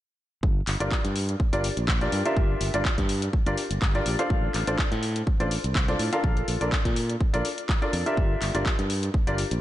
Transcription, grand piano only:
0.80 0.91 D4 medium
0.80 0.91 F4 medium
0.80 0.91 G4 medium
0.80 0.91 A#4 medium
0.80 0.91 D5 medium
1.53 1.64 D4 medium
1.53 1.64 F4 medium
1.53 1.64 G4 medium
1.53 1.64 A#4 medium
1.53 1.64 D5 medium
2.01 2.20 D4 medium
2.01 2.20 F4 medium
2.01 2.20 G4 medium
2.01 2.20 A#4 medium
2.01 2.20 D5 medium
2.25 2.71 D4 medium
2.25 2.71 F4 medium
2.25 2.71 G4 medium
2.25 2.71 A#4 medium
2.25 2.71 E5 medium
2.74 2.85 D4 medium
2.74 2.85 F4 medium
2.74 2.85 G4 medium
2.74 2.85 A#4 medium
2.74 2.85 D5 medium
3.46 3.57 D4 medium
3.46 3.57 F4 medium
3.46 3.57 G4 medium
3.46 3.57 A#4 medium
3.46 3.57 D5 medium
3.95 4.13 D4 medium
3.95 4.13 F4 medium
3.95 4.13 G4 medium
3.95 4.13 A#4 medium
3.95 4.13 D5 medium
4.19 4.64 D4 medium
4.19 4.64 F4 medium
4.19 4.64 A4 medium
4.19 4.64 C5 medium
4.19 4.64 F5 medium
4.68 4.78 D4 medium
4.68 4.78 F4 medium
4.68 4.78 A4 medium
4.68 4.78 C5 medium
4.68 4.78 D5 medium
5.40 5.51 D4 medium
5.40 5.51 F4 medium
5.40 5.51 A4 medium
5.40 5.51 C5 medium
5.40 5.51 D5 medium
5.88 6.07 D4 medium
5.88 6.07 F4 medium
5.88 6.07 A4 medium
5.88 6.07 C5 medium
5.88 6.07 D5 medium
6.13 6.58 D4 medium
6.13 6.58 F4 medium
6.13 6.58 A4 medium
6.13 6.58 A#4 medium
6.13 6.58 F5 medium
6.61 6.72 D4 medium
6.61 6.72 F4 medium
6.61 6.72 A4 medium
6.61 6.72 A#4 medium
6.61 6.72 D5 medium
7.34 7.44 D4 medium
7.34 7.44 F4 medium
7.34 7.44 A4 medium
7.34 7.44 A#4 medium
7.34 7.44 D5 medium
7.82 8.00 D4 medium
7.82 8.00 F4 medium
7.82 8.00 A4 medium
7.82 8.00 A#4 medium
7.82 8.00 D5 medium
8.06 8.51 D4 medium
8.06 8.51 F4 medium
8.06 8.51 G4 medium
8.06 8.51 A#4 medium
8.06 8.51 E5 medium
8.55 8.65 D4 medium
8.55 8.65 F4 medium
8.55 8.65 G4 medium
8.55 8.65 A#4 medium
8.55 8.65 D5 medium
9.27 9.38 D4 medium
9.27 9.38 F4 medium
9.27 9.38 G4 medium
9.27 9.38 A#4 medium
9.27 9.38 D5 medium

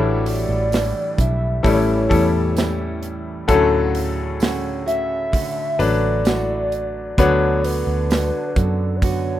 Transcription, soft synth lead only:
0.00 0.30 C#5 medium
0.29 1.19 D5 loud
1.21 1.68 E5 loud
1.66 3.04 C#5 medium
4.87 5.82 E5 loud
5.81 7.20 D5 loud
7.19 7.66 C#5 loud
7.64 8.60 B4 loud
8.58 8.98 A4 medium
8.96 9.06 D5 medium
9.04 9.39 C#5 loud

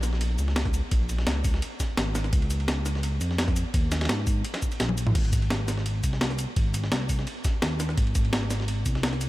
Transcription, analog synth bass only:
0.00 0.37 A#1 loud
0.39 0.82 C#2 medium
0.92 1.26 A#1 loud
1.27 1.61 C#2 medium
1.97 2.31 G#1 medium
2.33 3.20 C#2 medium
3.21 3.64 F2 medium
3.74 4.08 D#2 loud
4.10 4.43 G#2 medium
4.80 5.14 A#1 medium
5.15 6.02 G#1 loud
6.04 6.47 C2 medium
6.56 6.90 G#1 loud
6.92 7.26 C2 medium
7.62 7.96 D#2 loud
7.98 8.84 G#1 loud
8.86 9.29 C2 medium

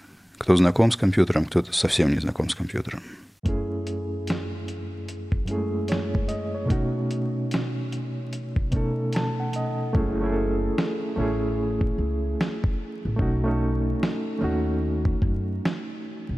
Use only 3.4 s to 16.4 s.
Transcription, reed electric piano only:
3.43 4.66 F#2 medium
3.43 4.67 A3 medium
3.43 4.68 C#4 medium
3.47 4.68 E4 medium
3.47 4.69 G#4 medium
5.45 6.41 F#2 medium
5.45 5.56 G#3 medium
5.45 6.42 C#4 medium
5.50 6.45 A3 medium
5.50 6.43 E4 medium
5.50 6.43 G#4 medium
5.89 6.28 C#5 medium
6.28 6.53 D#5 medium
6.55 6.93 C#5 medium
6.65 7.89 B2 medium
6.65 7.90 A3 medium
6.65 7.91 C#4 medium
6.70 7.91 D#4 medium
6.70 7.92 F#4 medium
8.71 9.66 B2 medium
8.71 9.66 A3 medium
8.71 9.67 C#4 medium
8.75 9.68 D#4 medium
8.75 9.68 A4 medium
9.15 9.38 A5 medium
9.40 9.53 F#5 medium
9.56 9.93 D#5 medium
9.93 10.13 A3 medium
9.93 10.14 C#4 medium
9.93 10.15 E4 medium
9.99 10.16 G#4 medium
10.20 10.95 A3 medium
10.20 10.96 C#4 medium
10.20 10.96 E4 medium
10.26 10.28 G#4 medium
10.32 11.01 A4 medium
11.16 12.37 A3 medium
11.16 12.38 C#4 medium
11.16 12.39 E4 medium
11.21 12.40 G#4 medium
13.16 13.37 A3 medium
13.16 13.38 C#4 medium
13.16 13.39 D#4 medium
13.22 13.40 F#4 medium
13.44 14.18 A3 medium
13.44 14.19 C#4 medium
13.44 14.20 D#4 medium
13.49 14.21 A4 medium
14.39 15.61 A3 medium
14.39 15.62 C#4 medium
14.39 15.63 D#4 medium
14.44 15.64 F#4 medium

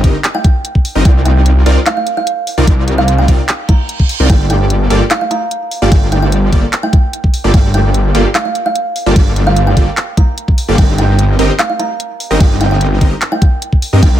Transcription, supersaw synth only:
0.04 0.17 C4 medium
0.04 0.17 D#4 medium
0.04 0.17 G4 medium
0.04 0.17 A#4 medium
0.04 0.17 D#5 medium
0.95 1.03 C4 medium
0.95 1.03 D#4 medium
0.95 1.03 G4 medium
0.95 1.03 A#4 medium
0.95 1.03 D#5 medium
1.05 1.64 D#4 medium
1.05 1.64 F4 medium
1.05 1.64 D5 medium
1.66 1.79 C4 medium
1.66 1.79 D#4 medium
1.66 1.79 F4 medium
1.66 1.79 A#4 medium
1.66 1.79 D5 medium
2.58 2.65 C4 medium
2.58 2.65 D#4 medium
2.58 2.65 F4 medium
2.58 2.65 A#4 medium
2.58 2.65 D5 loud
2.67 3.26 D#4 medium
2.67 3.26 D5 medium
3.28 3.41 C4 medium
3.28 3.41 D#4 medium
3.28 3.41 F4 medium
3.28 3.41 A#4 medium
3.28 3.41 D5 medium
4.20 4.27 C4 medium
4.20 4.27 D#4 medium
4.20 4.27 F4 medium
4.20 4.27 A#4 medium
4.20 4.27 D5 medium
4.30 4.88 A#3 medium
4.30 4.88 F4 medium
4.30 4.88 G4 medium
4.30 4.88 A4 medium
4.30 4.88 D5 medium
4.90 5.03 A#3 medium
4.90 5.03 F4 medium
4.90 5.03 G4 medium
4.90 5.03 A4 medium
4.90 5.03 D5 medium
5.82 5.89 A#3 medium
5.82 5.89 F4 medium
5.82 5.89 G4 medium
5.82 5.89 A4 medium
5.82 5.89 D5 medium
6.53 6.66 A#3 medium
6.53 6.66 F4 medium
6.53 6.66 G4 medium
6.53 6.66 A4 medium
6.53 6.66 D5 medium
7.44 7.52 A#3 medium
7.44 7.52 F4 medium
7.44 7.52 G4 medium
7.44 7.52 A4 medium
7.44 7.52 D5 loud
7.54 8.12 A#3 medium
7.54 8.12 F4 medium
8.15 8.28 A#3 medium
8.15 8.28 F4 medium
8.15 8.28 G4 medium
8.15 8.28 A4 medium
8.15 8.28 D5 medium
9.06 9.14 A#3 medium
9.06 9.14 F4 medium
9.06 9.14 G4 medium
9.06 9.14 A4 medium
9.06 9.14 D5 loud
9.16 9.75 A#3 medium
9.16 9.75 G4 medium
9.16 9.75 D5 medium
9.77 9.90 A#3 medium
9.77 9.90 F4 medium
9.77 9.90 G4 medium
9.77 9.90 A4 medium
9.77 9.90 D5 medium
10.69 10.76 A#3 medium
10.69 10.76 F4 medium
10.69 10.76 G4 medium
10.69 10.76 A4 medium
10.69 10.76 D5 loud
10.78 11.37 G4 medium
11.39 11.52 C4 medium
11.39 11.52 D#4 medium
11.39 11.52 G4 medium
11.39 11.52 A#4 medium
11.39 11.52 D#5 medium
12.31 12.38 C4 medium
12.31 12.38 D#4 medium
12.31 12.38 G4 medium
12.31 12.38 A#4 medium
12.31 12.38 D#5 loud
13.01 13.14 C4 medium
13.01 13.14 D#4 medium
13.01 13.14 G4 medium
13.01 13.14 A#4 medium
13.01 13.14 D#5 medium
13.93 14.00 C4 medium
13.93 14.00 D#4 medium
13.93 14.00 G4 medium
13.93 14.00 A#4 medium
13.93 14.00 D#5 loud
14.03 14.19 C4 medium
14.03 14.19 D#4 medium
14.03 14.19 A#4 medium
14.03 14.19 D5 medium

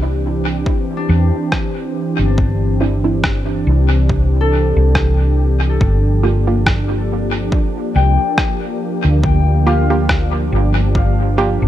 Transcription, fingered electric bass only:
0.00 0.63 C2 medium
1.09 1.30 E2 medium
2.19 3.63 G1 medium
3.67 4.72 C2 medium
4.76 5.77 C2 medium
5.81 7.49 G1 medium
7.96 8.16 C2 medium
9.05 10.49 D2 medium
10.52 11.57 G1 medium
11.62 11.68 G1 medium

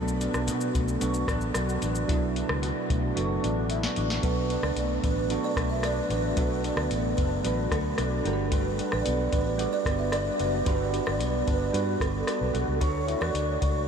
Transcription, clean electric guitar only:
0.00 2.08 B2 medium
0.00 0.74 A3 medium
0.00 0.20 D4 medium
0.00 0.47 F#4 medium
0.21 1.28 D4 medium
0.47 1.01 F#4 medium
0.74 2.89 A3 medium
1.01 1.55 F#4 medium
1.28 1.82 D4 medium
1.56 2.62 F#4 medium
1.83 2.36 D4 medium
2.09 4.22 B2 medium
2.36 3.43 D4 medium
2.62 3.16 F#4 medium
2.90 4.77 A3 medium
3.16 3.70 F#4 medium
3.43 3.97 D4 medium
3.70 3.84 E4 medium
3.84 4.23 F#4 medium
3.97 4.50 D4 medium
4.23 6.36 B2 medium
4.23 5.31 F#4 medium
4.51 5.04 D4 medium
4.77 5.56 A3 medium
5.04 5.83 D4 medium
5.31 6.10 F#4 medium
5.57 6.89 A3 medium
5.84 6.64 D4 medium
6.10 6.37 F#4 medium
6.37 8.30 B2 medium
6.37 7.44 F#4 medium
6.64 7.17 D4 medium
6.91 7.70 A3 medium
7.17 7.97 D4 medium
7.45 8.51 F#4 medium
7.72 8.30 A3 medium
7.98 8.78 D4 medium
8.24 8.50 G3 medium
8.51 10.65 G3 medium
8.51 9.58 F#4 medium
8.78 9.32 D4 medium
9.05 9.84 B3 medium
9.32 10.12 D4 medium
9.58 10.39 F#4 medium
9.85 11.18 B3 medium
10.12 10.92 D4 medium
10.39 10.67 F#4 medium
10.67 12.81 G3 medium
10.67 11.73 F#4 medium
10.93 11.46 D4 medium
11.19 12.00 B3 medium
11.46 12.27 D4 medium
11.73 12.53 F#4 medium
12.01 12.87 B3 medium
12.27 13.10 D4 medium
12.54 13.07 F#4 medium
12.81 13.86 C#5 medium
13.07 13.20 E4 medium
13.20 13.60 F#4 soft
13.33 13.88 D4 medium
13.61 13.88 F#4 medium

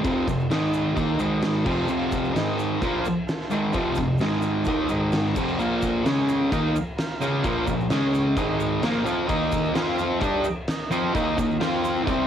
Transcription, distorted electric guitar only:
0.03 0.26 F2 medium
0.03 0.26 C3 medium
0.03 0.27 F3 loud
0.27 0.46 F2 medium
0.27 0.46 C3 medium
0.50 0.96 G#2 medium
0.50 0.93 D#3 medium
0.50 0.95 G#3 medium
0.94 1.18 D#3 medium
0.94 1.19 A#3 loud
0.94 1.19 D#4 loud
1.19 1.65 G#2 medium
1.19 1.65 D#3 loud
1.19 1.65 G#3 loud
1.65 1.87 F2 medium
1.65 1.87 C3 medium
1.65 1.88 F3 medium
1.88 2.35 F2 loud
1.88 2.35 C3 loud
1.88 2.36 F3 loud
2.35 2.81 G#2 medium
2.35 2.81 D#3 medium
2.35 2.81 G#3 medium
2.82 3.04 A#2 loud
2.82 3.05 F3 loud
2.82 3.05 A#3 loud
3.50 3.73 G#2 medium
3.50 3.74 D#3 medium
3.50 3.74 G#3 medium
3.73 3.96 F2 loud
3.73 3.97 C3 loud
3.73 3.97 F3 loud
3.98 4.16 F2 medium
3.98 4.16 C3 medium
4.20 4.66 G#2 medium
4.20 4.66 D#3 medium
4.20 4.67 G#3 medium
4.67 4.89 D#3 loud
4.67 4.90 A#3 medium
4.67 4.90 D#4 loud
4.90 5.35 G#2 medium
4.90 5.36 D#3 loud
4.90 5.36 G#3 loud
5.36 5.59 F2 medium
5.36 5.59 C3 loud
5.36 5.59 F3 loud
5.59 6.05 A#2 medium
5.59 6.05 F3 loud
5.59 6.05 A#3 loud
6.06 6.51 C#3 medium
6.06 6.51 G#3 medium
6.06 6.52 C#4 loud
6.51 6.74 D#3 medium
6.51 6.74 A#3 medium
6.51 6.75 D#4 loud
7.21 7.44 C#3 medium
7.21 7.44 G#3 loud
7.21 7.44 C#4 loud
7.44 7.66 A#2 medium
7.44 7.67 F3 loud
7.44 7.67 A#3 loud
7.67 7.86 A#2 medium
7.67 7.86 F3 medium
7.90 8.36 C#3 medium
7.90 8.36 G#3 medium
7.90 8.37 C#4 loud
8.37 8.82 G#2 loud
8.37 8.82 D#3 loud
8.37 8.83 G#3 loud
8.82 9.04 A#2 loud
8.82 9.03 F3 loud
8.82 9.06 A#3 loud
9.05 9.27 F3 loud
9.05 9.28 C4 loud
9.05 9.29 F4 loud
9.28 9.74 D#3 medium
9.28 9.74 A#3 loud
9.28 9.75 D#4 loud
9.74 10.21 F3 loud
9.74 10.20 C4 medium
9.74 10.21 F4 loud
10.21 10.44 G3 loud
10.21 10.44 D4 medium
10.21 10.45 G4 loud
10.91 11.14 F3 medium
10.91 11.14 C4 loud
10.91 11.14 F4 loud
11.14 11.37 D#3 loud
11.14 11.37 A#3 loud
11.14 11.37 D#4 loud
11.38 11.56 D#3 medium
11.38 11.56 A#3 medium
11.60 12.08 F3 loud
11.60 12.09 C4 loud
11.60 12.09 F4 medium
12.08 12.26 C3 medium
12.08 12.26 G3 loud
12.08 12.26 C4 loud

